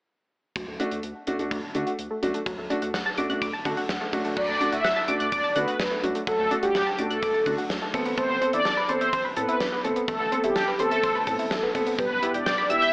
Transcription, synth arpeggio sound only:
0.56 F#3
0.68 A3
0.80 D4
0.92 F#4
1.03 F#5
1.15 A5
1.27 D6
1.51 D6
1.63 A5
1.75 F#5
1.87 F#4
2.11 A3
2.22 F#3
2.34 A3
2.46 F#3
2.58 A3
2.70 D4
2.82 F#4
2.94 F#5
3.06 A5
3.18 D6
3.30 F#6
3.42 D6
3.53 A5
3.65 F#5
3.77 F#4
4.01 A3
4.13 F#3
4.25 A3
4.37 F#3
4.49 A3
4.61 D4
4.73 F#4
4.84 F#5
4.96 A5
5.08 D6
5.20 F#6
5.32 D6
5.44 A5
5.56 F#5
5.68 F#4
5.91 A3
6.03 F#3
6.15 A3
6.27 F#3
6.39 A3
6.51 D4
6.63 F#4
6.75 F#5
6.87 A5
6.99 D6
7.10 F#6
7.22 D6
7.34 A5
7.46 F#5
7.58 F#4
7.82 A3
7.94 A3
8.06 B3
8.18 A3
8.30 B3
8.41 C4
8.53 E4
8.65 A4
8.77 B4
8.89 C5
9.01 E5
9.13 C5
9.25 B4
9.37 A4
9.49 E4
9.72 B3
9.84 A3
9.96 B3
10.08 A3
10.20 B3
10.32 C4
10.44 E4
10.56 A4
10.68 B4
10.80 C5
10.92 E5
11.03 C5
11.15 B4
11.27 A4
11.39 E4
11.63 B3
11.75 A3
11.87 B3
11.99 G3
12.11 B3
12.22 E4
12.34 G4
12.46 G5
12.58 B5
12.70 E6
12.82 G6

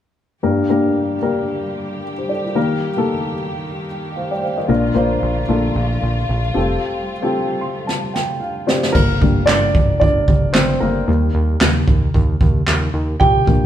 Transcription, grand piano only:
0.43 G2 A#3 D4 G4 A#4
0.69 A#3 D4 G4 A#4
1.22 A#3 D4 G4 A#4
2.18 G4 C5
2.29 A4 D5
2.44 F4 A#4
2.55 D#3 A#3 D#4 G4 A#4
2.97 A#3 D#4 G4 A4
4.16 C5 F5
4.31 D5 G5
4.42 C5 F5
4.57 A#4 D#5
4.68 A#2 A#3 D4 F4 A#4
4.94 A#3 D4 F4 C5
5.48 A#3 D4 F4 A4
6.54 C4 F4 G4 A4
7.22 C4 F4 G4 A4
7.61 C6
7.87 A5
8.14 G5
8.40 F5
8.67 C4 F4 G4 C5 D5
8.93 A#3 A#4
9.21 D3 G3 A#3
9.46 D4 D5
10.00 D4 D5
10.53 C4 C5
10.80 A#3 A#4
11.07 D#3 G3 A#3
13.20 G4 G5
13.46 D3 F3 A#3

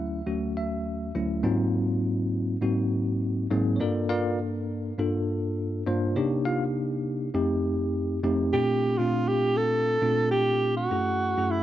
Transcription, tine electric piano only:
Already playing: D2 F#3 A3 C#4 E4 E5
0.26 D2 F#3 A3 C#4 F#4
0.57 E5
1.15 D2 F#3 A3 C#4 E4
1.43 G#2 F#3 A#3 C4 D#4 F4
2.62 G#2 F#3 A#3 C4 D#4 F#4
3.51 G#2 F#3 A#3 C4 D#4 G#4
3.76 G2 A#3 D4 C#5
3.80 F4 A4 A#4 D5
4.09 F4 A#4 D5 F5
4.98 G2 A#3 D4 F4 A4
5.86 G2 A#3 D4 F4 C5
6.16 C3 A#3 C#4 D4 D#4 G4 C#5
6.45 F4 F5
7.34 F2 A3 C4 D#4 G4
8.23 F2 A3 C4 D#4 G4
8.53 A#2 A3 C4 D4 F4
8.99 A#2 A3 C4 D4 F4
10.01 A#2 A3 C4 D4 F4
10.91 F#2 A3 C#4 E4 G#4
11.37 F#2 A3 C#4 E4 G#4

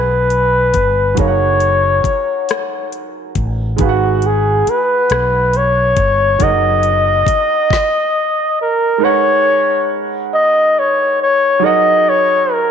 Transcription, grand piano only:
Already playing: G#3 D#4 G#4 B4 F#5
1.15 F#3 D#4 G#4
1.20 A#4 F5
1.27 F#5
3.76 G#3 D#4 G#4
3.81 B4 F5
3.89 F#5
6.39 F#3 D#4 G#4 A#4 F#5
8.98 G#3 D#4 A#4
9.03 B4 F#5
11.59 F#3 D#4 G#4
11.64 A#4 F#5

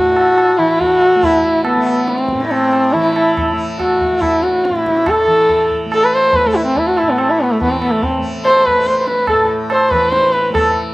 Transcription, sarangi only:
Already playing: F#4
0.58 E4
0.80 F#4
1.24 E4
1.66 B3
2.09 C4
2.46 E4
2.51 C4
2.93 E4
3.15 E4
3.79 F#4
4.21 E4
4.43 F#4
4.65 E4
5.08 A4
5.94 A4
6.04 B4
6.15 C5
6.36 B4
6.46 A4
6.56 E4
6.66 C4
6.78 E4
6.87 F#4
6.98 E4
7.09 B3
7.19 C4
7.30 E4
7.41 B3
7.52 A3
7.62 B3
7.71 C4
7.81 B3
7.91 A3
8.03 C4
8.45 C5
8.65 B4
8.87 C5
9.01 C5
9.07 B4
9.29 A4
9.72 C5
9.91 B4
10.10 C5
10.32 B4
10.54 A4

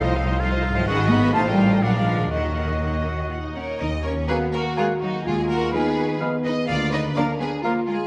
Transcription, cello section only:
Already playing: F3
0.76 F3
0.87 D#3
1.11 B3
1.35 A3
1.47 G3
1.83 F#3
1.96 F3
2.32 D#3
3.56 C#4
3.80 D#4
4.06 C#4
4.30 B3
4.54 A#3
4.79 G#3
5.03 F#3
5.27 G#3
5.51 A#3
5.74 B3
6.45 D#4
6.69 F4
6.93 D#4
7.16 D4
7.40 B3
7.63 A#3
7.87 G#3

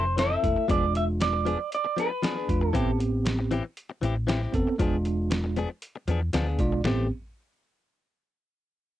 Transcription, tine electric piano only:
0.43 A3 E4 A4
0.68 G#3 D4 F4
2.49 G#3 D4 F4
2.74 B3 C4 G4
4.53 B3 C4 A4
4.78 G#3 D4 F4
6.34 F5
6.59 G#3 D4 F4 D5
6.85 B3 C4 G4

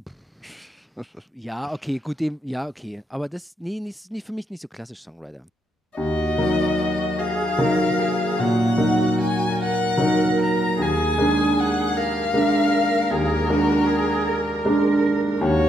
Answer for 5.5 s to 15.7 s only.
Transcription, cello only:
5.97 F#4
7.18 G#4
7.61 A#4
7.99 G#4
8.39 F#4
9.56 A#4
10.81 G#4
11.97 A#4
13.11 G#4
13.48 F#4
13.86 G#4
14.27 A#4
15.41 F#4

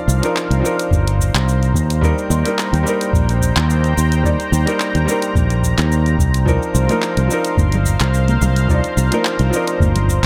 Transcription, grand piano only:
Already playing: F3 C4 D4 D#4 A#4 D5
0.22 F3 C4 D4 D#4 A#4
0.60 F3 C4 D4
0.65 D#4 A#4
2.01 G3 A#3 D4 D#4 A#4
2.44 G3 A#3 D4 D#4 A#4
2.83 G3 A#3 D4
2.88 D#4 A#4
4.23 G3 A#3 D4 D#4 D5
4.66 G3 A#3 D4 D#4 A#4
5.05 G3 A#3 D4
5.09 D#4 A#4
6.45 F3 C4 D4 D#4 A#4
6.88 F3 C4 D4 D#4 A#4
7.28 F3 C4 D4
7.32 D#4 A#4
8.68 F3 C4 D4 D#4 D5
9.11 F3 C4 D4 D#4 A#4
9.50 F3 C4 D4
9.55 D#4 A#4

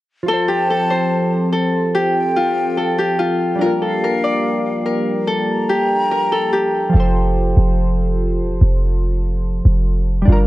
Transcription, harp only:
0.28 A4
0.48 G4
0.70 A4
0.90 C5
1.53 A4
1.95 G4
2.36 F4
2.77 A4
2.99 G4
3.19 F4
3.61 A#4
3.82 A4
4.04 A#4
4.24 D5
4.86 A#4
5.27 A4
5.69 G4
6.11 A#4
6.32 A4
6.53 G4

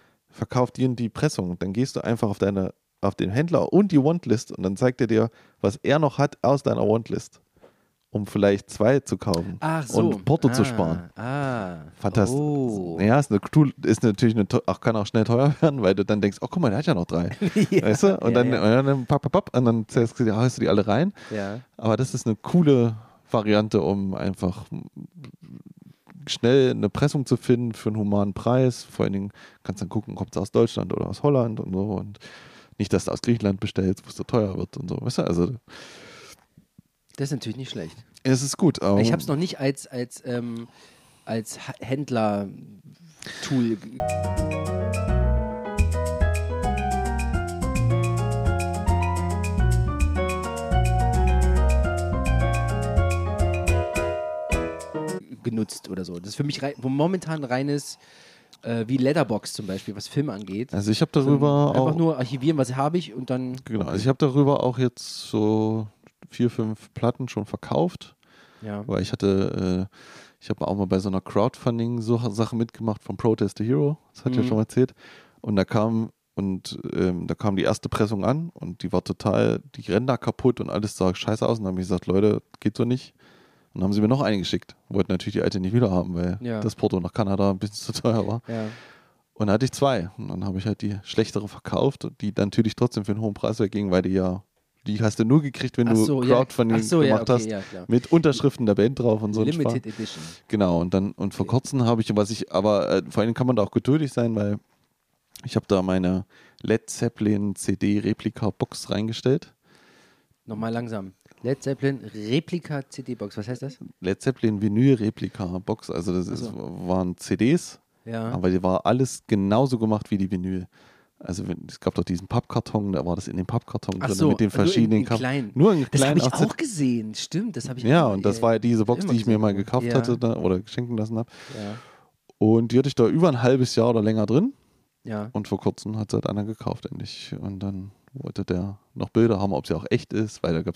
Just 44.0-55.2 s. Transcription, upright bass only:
Already playing: F#2
44.37 F#2
45.08 B1
45.78 E2
46.21 E2
46.63 C2
47.33 F2
47.62 C2
47.75 A#1
48.46 F2
48.87 F2
49.58 A#1
49.86 C#2
50.00 D#2
50.71 A#1
51.13 C2
51.84 F2
52.12 C2
52.26 A#1
52.96 F2
53.39 F2
53.67 F2
53.96 F2
54.52 E2

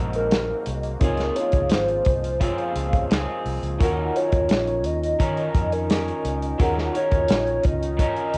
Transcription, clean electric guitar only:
Already playing: G#2 D#3 F#3 C4 D#4 A#4
1.01 G#3 F4 G#4
2.40 C#3 G#3 C4 F4 G#4
3.10 G#3 C4 F4 G#4
3.79 D#3 F#3 C#4
3.83 D#4 A#4
5.19 D#3 C#4 D#4 A#4
5.90 C#4 D#4 A#4
6.58 D#3 F#3 C#4 D#4 A#4
6.94 C#4 D#4 A#4
7.97 D#3 F#3 C#4 D#4
8.02 A#4

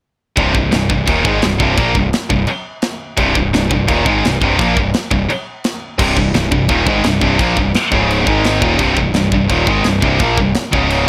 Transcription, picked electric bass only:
0.38 C1
0.54 C1
0.74 C1
0.90 C1
1.07 D#1
1.25 G#1
1.44 C1
1.60 C1
1.78 A#1
1.95 C1
2.30 C1
2.48 muted picked electric bass stroke
3.17 C1
3.35 C1
3.54 C1
3.71 C1
3.89 D#1
4.06 G#1
4.25 C1
4.42 C1
4.59 A#1
4.76 C1
5.11 C1
5.29 muted picked electric bass stroke
5.99 C1
6.17 C1
6.35 C1
6.52 C1
6.69 D#1
6.86 G#1
7.04 C1
7.21 C1
7.40 A#1
7.56 C1
7.92 C#1
8.27 G#1
8.62 D#1
8.79 C1
8.97 C1
9.12 C1
9.32 C1
9.50 D#1
9.67 G#1
9.85 C1
10.02 C1
10.20 A#1
10.37 C1
10.73 C#1

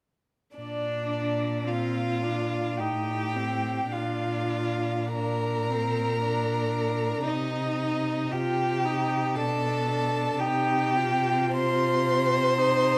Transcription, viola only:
0.56 D4
1.68 C4
2.23 D4
2.79 D#4
3.36 C4
3.93 D4
5.14 D4
5.70 C4
6.23 D4
7.29 D#4
8.32 F4
8.84 D#4
9.36 D4
9.88 D4
10.40 D#4
10.96 F4
12.57 D#4

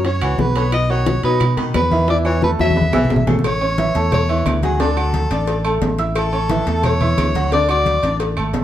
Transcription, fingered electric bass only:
Already playing: F#2
0.22 C#2
0.39 B1
1.24 B2
1.75 E2
2.60 E2
2.94 B1
3.11 A1
3.95 E2
4.46 D2
5.31 A1
5.82 A1
6.67 E2
7.18 D2
8.03 A1
8.37 G#1
8.54 A1

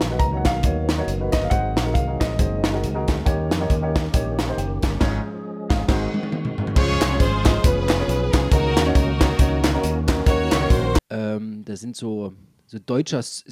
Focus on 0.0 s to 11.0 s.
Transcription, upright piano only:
Already playing: B2
0.11 D#4 F#4 A#4 B4
0.32 D#4 F#4 A#4 C#5
0.64 D#4 F#4 A#4 C#5
0.98 D#4 F#4 A#4 C#5
1.20 D#4 F#4 A#4 B4
1.51 G#2 D#4 F#4 G#4 C5
1.85 D#4 F#4 G#4 A#4
2.07 D#4 F#4 G#4 A#4
2.38 D#4 F#4 G#4 C5
2.73 D#4 F#4 G#4 A#4
2.94 D#4 F#4 G#4 A#4
3.25 D#3 D#4 G4 A#4 C#5
3.60 D#4 G4 A#4 C#5
3.82 D#4 G4 A#4 C#5
4.13 D#4 G4 A#4 C#5
4.48 D#4 G4 A#4 C5
4.58 A#4 G5
4.83 C#4 A#4
5.00 G#2 C#4 F4 G#4 C#5
5.70 G#4 F5
5.88 G#2 D#4 F#4 G#4 C5
6.75 C#3 C#4 F4 G#4 C5
7.11 C#4 F4 G#4 C#5
7.46 C#4 F4 G#4 D#5
7.64 C#4 F4 G#4 B4
7.99 C#4 F4 G#4 C#5
8.33 C#4 F4 G#4 B4
8.52 C#3 C#4 D#4 F#4 A#4
8.86 C#4 D#4 F#4 C#5
9.20 C#4 D#4 F#4 A#4
9.39 C#4 D#4 F#4 C#5
9.73 C#4 D#4 F#4 A#4
10.07 C#4 D#4 F#4 A#4
10.26 D#3 C#4 D#4 F#4 A#4
10.61 C#4 D#4 F#4 C#5
10.95 C#4 D#4 F#4

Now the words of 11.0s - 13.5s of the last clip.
Ähm, da sind so, so deutscher